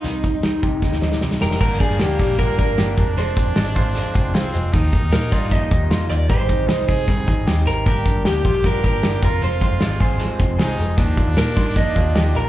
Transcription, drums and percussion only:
0.04 closed hi-hat loud
0.24 kick medium
0.24 closed hi-hat medium
0.43 snare loud
0.43 closed hi-hat medium
0.63 kick medium
0.63 closed hi-hat medium
0.82 kick medium
0.82 snare medium
0.93 snare medium
1.02 snare medium
1.12 snare medium
1.21 snare medium
1.31 snare medium
1.41 snare medium
1.51 snare medium
1.60 kick loud
1.60 crash loud
1.80 kick medium
1.80 hi-hat pedal medium
1.80 open hi-hat medium
2.00 snare loud
2.00 hi-hat pedal medium
2.00 open hi-hat loud
2.19 kick medium
2.19 snare soft
2.19 hi-hat pedal medium
2.19 open hi-hat medium
2.39 kick medium
2.39 hi-hat pedal medium
2.39 open hi-hat loud
2.58 kick medium
2.58 hi-hat pedal medium
2.58 open hi-hat medium
2.78 snare loud
2.78 hi-hat pedal medium
2.78 open hi-hat loud
2.97 kick loud
2.97 hi-hat pedal medium
2.97 open hi-hat medium
3.17 hi-hat pedal medium
3.17 open hi-hat loud
3.36 kick loud
3.36 hi-hat pedal medium
3.36 open hi-hat medium
3.56 snare loud
3.56 hi-hat pedal medium
3.56 open hi-hat loud
3.76 kick medium
3.76 hi-hat pedal medium
3.76 open hi-hat medium
3.95 hi-hat pedal medium
3.95 open hi-hat loud
4.15 kick loud
4.15 hi-hat pedal medium
4.15 open hi-hat medium
4.35 snare loud
4.35 hi-hat pedal medium
4.35 open hi-hat medium
4.54 hi-hat pedal medium
4.54 open hi-hat medium
4.74 kick loud
4.74 hi-hat pedal medium
4.74 open hi-hat loud
4.93 kick loud
4.93 hi-hat pedal medium
4.93 open hi-hat medium
5.13 snare loud
5.13 hi-hat pedal medium
5.13 open hi-hat loud
5.32 kick medium
5.32 hi-hat pedal medium
5.32 open hi-hat medium
5.51 kick loud
5.51 hi-hat pedal medium
5.51 open hi-hat loud
5.71 kick loud
5.71 hi-hat pedal medium
5.71 open hi-hat medium
5.91 snare loud
5.91 hi-hat pedal medium
5.91 open hi-hat loud
6.10 hi-hat pedal medium
6.10 open hi-hat medium
6.30 kick loud
6.30 hi-hat pedal medium
6.30 open hi-hat loud
6.49 kick loud
6.49 hi-hat pedal medium
6.49 open hi-hat medium
6.69 snare loud
6.69 hi-hat pedal medium
6.69 open hi-hat loud
6.89 kick medium
6.89 hi-hat pedal medium
6.89 open hi-hat medium
7.08 kick loud
7.08 hi-hat pedal medium
7.08 open hi-hat loud
7.28 kick medium
7.28 hi-hat pedal medium
7.28 open hi-hat medium
7.47 snare loud
7.47 hi-hat pedal medium
7.47 open hi-hat loud
7.67 hi-hat pedal medium
7.67 open hi-hat medium
7.86 kick loud
7.86 hi-hat pedal medium
7.86 open hi-hat loud
8.05 kick loud
8.05 hi-hat pedal medium
8.05 open hi-hat medium
8.25 snare loud
8.25 hi-hat pedal medium
8.25 open hi-hat loud
8.45 kick loud
8.45 hi-hat pedal medium
8.45 open hi-hat medium
8.64 kick loud
8.64 hi-hat pedal medium
8.64 open hi-hat loud
8.84 kick medium
8.84 hi-hat pedal medium
8.84 open hi-hat medium
9.03 snare loud
9.03 hi-hat pedal medium
9.03 open hi-hat loud
9.22 kick loud
9.22 hi-hat pedal medium
9.22 open hi-hat medium
9.42 hi-hat pedal medium
9.42 open hi-hat loud
9.61 kick medium
9.61 hi-hat pedal medium
9.61 open hi-hat medium
9.81 snare loud
9.81 hi-hat pedal medium
9.81 open hi-hat loud
10.00 kick medium
10.00 hi-hat pedal medium
10.00 open hi-hat medium
10.20 hi-hat pedal medium
10.20 open hi-hat loud
10.39 kick loud
10.39 hi-hat pedal medium
10.39 open hi-hat medium
10.59 snare loud
10.59 hi-hat pedal medium
10.59 open hi-hat loud
10.78 hi-hat pedal medium
10.78 open hi-hat medium
10.98 kick loud
10.98 hi-hat pedal medium
10.98 open hi-hat loud
11.17 kick loud
11.17 hi-hat pedal medium
11.17 open hi-hat medium
11.37 snare loud
11.37 hi-hat pedal medium
11.37 open hi-hat loud
11.57 kick loud
11.57 hi-hat pedal medium
11.57 open hi-hat medium
11.76 kick loud
11.76 hi-hat pedal medium
11.76 open hi-hat loud
11.96 kick medium
11.96 hi-hat pedal medium
11.96 open hi-hat medium
12.15 snare loud
12.15 hi-hat pedal medium
12.15 open hi-hat loud
12.35 hi-hat pedal medium
12.35 open hi-hat medium

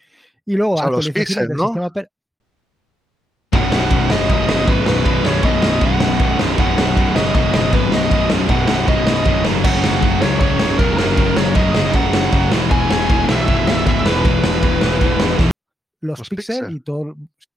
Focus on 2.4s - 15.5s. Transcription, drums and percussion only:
3.53 kick loud
3.53 ride medium
3.72 snare loud
3.90 kick loud
3.90 ride medium
4.10 snare loud
4.29 kick loud
4.29 ride medium
4.49 snare loud
4.67 kick loud
4.67 ride medium
4.86 snare loud
5.05 kick loud
5.05 ride medium
5.25 snare loud
5.43 kick loud
5.43 ride medium
5.62 snare loud
5.81 kick loud
5.81 ride medium
6.00 snare loud
6.19 kick loud
6.19 ride medium
6.39 snare loud
6.58 kick loud
6.58 ride medium
6.78 snare loud
6.97 kick loud
6.97 ride medium
7.16 snare loud
7.35 kick loud
7.35 ride medium
7.54 snare loud
7.73 kick loud
7.73 ride medium
7.92 snare loud
8.11 kick loud
8.11 ride medium
8.30 snare loud
8.49 kick loud
8.49 ride medium
8.68 snare loud
8.88 kick loud
8.88 ride medium
9.07 snare loud
9.25 kick loud
9.25 ride medium
9.45 snare loud
9.64 kick loud
9.64 crash loud
9.84 snare loud
10.02 kick loud
10.02 ride medium
10.22 snare loud
10.40 kick loud
10.40 ride medium
10.59 snare loud
10.79 kick loud
10.79 ride medium
10.98 snare loud
11.17 kick loud
11.17 ride medium
11.37 snare loud
11.55 kick loud
11.55 ride medium
11.75 snare loud
11.93 kick loud
11.93 ride medium
12.13 snare loud
12.32 kick loud
12.32 ride medium
12.52 snare loud
12.71 kick loud
12.71 ride medium
12.91 snare loud
13.10 kick loud
13.10 ride medium
13.29 snare loud
13.48 kick loud
13.48 ride medium
13.67 snare loud
13.87 kick loud
13.87 ride medium
14.06 snare loud
14.25 kick loud
14.25 ride medium
14.44 snare loud
14.63 kick loud
14.63 ride medium
14.81 snare loud
15.01 kick loud
15.01 ride medium
15.20 snare loud
15.38 kick loud
15.38 snare medium

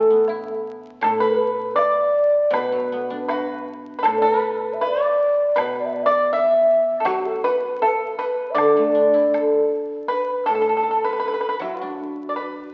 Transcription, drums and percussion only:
0.28 low woodblock soft
1.03 high woodblock medium
1.78 low woodblock medium
2.54 high woodblock medium
3.29 high woodblock medium
3.29 low woodblock medium
4.05 high woodblock medium
4.82 low woodblock medium
5.58 high woodblock medium
6.34 low woodblock soft
7.06 high woodblock medium
7.82 low woodblock medium
8.58 high woodblock medium
9.34 high woodblock soft

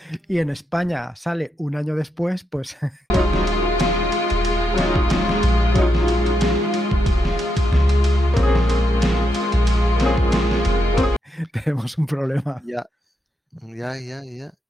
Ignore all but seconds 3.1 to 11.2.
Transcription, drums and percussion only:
3.14 kick loud
3.14 ride medium
3.33 snare medium
3.47 ride medium
3.80 snare loud
3.80 ride medium
4.12 ride medium
4.30 ride soft
4.45 ride medium
4.78 snare medium
4.78 ride medium
4.96 kick loud
5.10 snare loud
5.10 ride medium
5.29 snare soft
5.43 ride medium
5.76 kick loud
5.76 ride medium
5.95 snare medium
6.08 ride medium
6.26 ride soft
6.41 snare loud
6.41 ride medium
6.74 ride medium
6.91 kick medium
7.06 kick loud
7.06 ride medium
7.25 snare soft
7.39 ride medium
7.57 kick medium
7.57 ride medium
7.73 snare soft
7.89 ride medium
8.04 ride medium
8.37 kick loud
8.37 ride medium
8.55 snare medium
8.70 ride medium
9.02 snare loud
9.02 ride medium
9.35 ride medium
9.52 ride soft
9.67 ride medium
10.00 snare medium
10.00 ride medium
10.18 kick medium
10.32 snare loud
10.32 ride medium
10.51 snare medium
10.65 ride medium
10.98 kick loud
10.98 ride medium

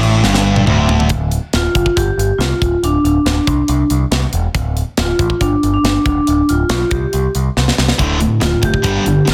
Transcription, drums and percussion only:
0.03 crash medium
0.24 snare medium
0.34 snare medium
0.56 high tom medium
0.67 mid tom medium
0.89 floor tom medium
1.00 floor tom medium
1.09 kick loud
1.09 closed hi-hat medium
1.31 closed hi-hat medium
1.53 snare medium
1.53 closed hi-hat medium
1.75 kick medium
1.75 closed hi-hat medium
1.86 kick medium
1.97 kick medium
1.97 closed hi-hat medium
2.19 closed hi-hat medium
2.41 snare medium
2.41 closed hi-hat medium
2.62 kick medium
2.62 closed hi-hat soft
2.84 closed hi-hat medium
3.05 closed hi-hat soft
3.26 snare medium
3.26 closed hi-hat medium
3.47 kick medium
3.47 closed hi-hat medium
3.68 closed hi-hat medium
3.90 closed hi-hat medium
4.12 snare medium
4.12 closed hi-hat medium
4.33 closed hi-hat medium
4.55 kick loud
4.55 closed hi-hat medium
4.77 closed hi-hat soft
4.97 snare loud
4.97 closed hi-hat medium
5.19 kick medium
5.19 closed hi-hat medium
5.30 kick medium
5.41 kick medium
5.41 closed hi-hat medium
5.63 closed hi-hat soft
5.85 snare medium
5.85 closed hi-hat medium
6.06 kick medium
6.06 closed hi-hat soft
6.27 closed hi-hat medium
6.49 closed hi-hat soft
6.70 snare medium
6.70 closed hi-hat medium
6.91 kick medium
6.91 closed hi-hat soft
7.13 closed hi-hat medium
7.35 closed hi-hat medium
7.57 snare soft
7.68 snare medium
7.78 snare medium
7.88 snare medium
7.99 kick medium
7.99 closed hi-hat medium
8.20 closed hi-hat medium
8.41 snare medium
8.41 closed hi-hat medium
8.63 kick medium
8.63 closed hi-hat medium
8.74 kick medium
8.84 kick medium
8.84 closed hi-hat medium
9.06 closed hi-hat medium
9.27 snare medium
9.27 closed hi-hat medium

